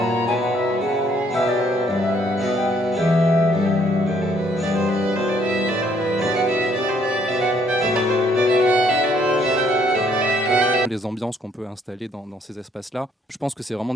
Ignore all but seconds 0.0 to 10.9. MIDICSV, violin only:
0, 0, Header, 1, 2, 480
1, 0, Start_track
1, 0, Key_signature, 1, "minor"
1, 0, Tempo, 541028
1, 1193, Time_signature, 3, 2, 24, 8
1, 4094, Key_signature, 1, "major"
1, 5049, Tempo, 531915
1, 9708, End_track
2, 0, Start_track
2, 0, Title_t, "Violin"
2, 0, Program_c, 0, 40
2, 0, Note_on_c, 0, 66, 78
2, 210, Note_off_c, 0, 66, 0
2, 244, Note_on_c, 0, 64, 66
2, 714, Note_on_c, 0, 66, 67
2, 727, Note_off_c, 0, 64, 0
2, 949, Note_off_c, 0, 66, 0
2, 955, Note_on_c, 0, 68, 68
2, 1188, Note_on_c, 0, 67, 70
2, 1201, Note_off_c, 0, 68, 0
2, 1660, Note_off_c, 0, 67, 0
2, 1665, Note_on_c, 0, 71, 73
2, 2630, Note_on_c, 0, 67, 55
2, 2644, Note_off_c, 0, 71, 0
2, 3073, Note_off_c, 0, 67, 0
2, 3117, Note_on_c, 0, 69, 67
2, 3247, Note_on_c, 0, 67, 52
2, 3260, Note_off_c, 0, 69, 0
2, 3365, Note_on_c, 0, 66, 58
2, 3378, Note_off_c, 0, 67, 0
2, 3610, Note_on_c, 0, 67, 56
2, 3623, Note_off_c, 0, 66, 0
2, 3741, Note_on_c, 0, 69, 53
2, 3754, Note_off_c, 0, 67, 0
2, 3858, Note_off_c, 0, 69, 0
2, 3862, Note_on_c, 0, 71, 60
2, 4094, Note_off_c, 0, 71, 0
2, 4103, Note_on_c, 0, 74, 88
2, 4149, Note_off_c, 0, 74, 0
2, 4220, Note_on_c, 0, 72, 71
2, 4330, Note_on_c, 0, 71, 82
2, 4344, Note_off_c, 0, 72, 0
2, 4575, Note_on_c, 0, 72, 78
2, 4588, Note_off_c, 0, 71, 0
2, 4692, Note_on_c, 0, 74, 77
2, 4705, Note_off_c, 0, 72, 0
2, 4799, Note_off_c, 0, 74, 0
2, 4805, Note_on_c, 0, 76, 82
2, 5046, Note_on_c, 0, 74, 86
2, 5060, Note_off_c, 0, 76, 0
2, 5166, Note_on_c, 0, 72, 74
2, 5179, Note_off_c, 0, 74, 0
2, 5283, Note_off_c, 0, 72, 0
2, 5288, Note_on_c, 0, 71, 86
2, 5520, Note_on_c, 0, 74, 97
2, 5533, Note_off_c, 0, 71, 0
2, 5644, Note_off_c, 0, 74, 0
2, 5650, Note_on_c, 0, 78, 78
2, 5699, Note_off_c, 0, 78, 0
2, 5763, Note_on_c, 0, 76, 76
2, 5993, Note_off_c, 0, 76, 0
2, 5998, Note_on_c, 0, 74, 86
2, 6128, Note_on_c, 0, 72, 79
2, 6142, Note_off_c, 0, 74, 0
2, 6246, Note_off_c, 0, 72, 0
2, 6251, Note_on_c, 0, 74, 83
2, 6482, Note_on_c, 0, 76, 92
2, 6495, Note_off_c, 0, 74, 0
2, 6593, Note_off_c, 0, 76, 0
2, 6599, Note_on_c, 0, 78, 86
2, 6671, Note_off_c, 0, 78, 0
2, 6848, Note_on_c, 0, 79, 87
2, 6963, Note_off_c, 0, 79, 0
2, 6968, Note_on_c, 0, 76, 105
2, 7018, Note_off_c, 0, 76, 0
2, 7094, Note_on_c, 0, 74, 82
2, 7142, Note_off_c, 0, 74, 0
2, 7210, Note_on_c, 0, 72, 90
2, 7282, Note_off_c, 0, 72, 0
2, 7455, Note_on_c, 0, 74, 99
2, 7572, Note_off_c, 0, 74, 0
2, 7576, Note_on_c, 0, 76, 88
2, 7686, Note_off_c, 0, 76, 0
2, 7691, Note_on_c, 0, 78, 102
2, 7930, Note_on_c, 0, 76, 101
2, 7944, Note_off_c, 0, 78, 0
2, 8069, Note_on_c, 0, 74, 86
2, 8083, Note_off_c, 0, 76, 0
2, 8173, Note_off_c, 0, 74, 0
2, 8178, Note_on_c, 0, 72, 101
2, 8412, Note_off_c, 0, 72, 0
2, 8420, Note_on_c, 0, 76, 106
2, 8535, Note_off_c, 0, 76, 0
2, 8551, Note_on_c, 0, 79, 90
2, 8595, Note_off_c, 0, 79, 0
2, 8655, Note_on_c, 0, 78, 88
2, 8889, Note_on_c, 0, 76, 98
2, 8903, Note_off_c, 0, 78, 0
2, 9011, Note_off_c, 0, 76, 0
2, 9024, Note_on_c, 0, 74, 98
2, 9131, Note_on_c, 0, 76, 101
2, 9144, Note_off_c, 0, 74, 0
2, 9362, Note_off_c, 0, 76, 0
2, 9367, Note_on_c, 0, 78, 109
2, 9492, Note_on_c, 0, 79, 97
2, 9505, Note_off_c, 0, 78, 0
2, 9604, Note_on_c, 0, 76, 105
2, 9618, Note_off_c, 0, 79, 0
2, 9708, Note_off_c, 0, 76, 0
2, 9708, End_track
0, 0, End_of_file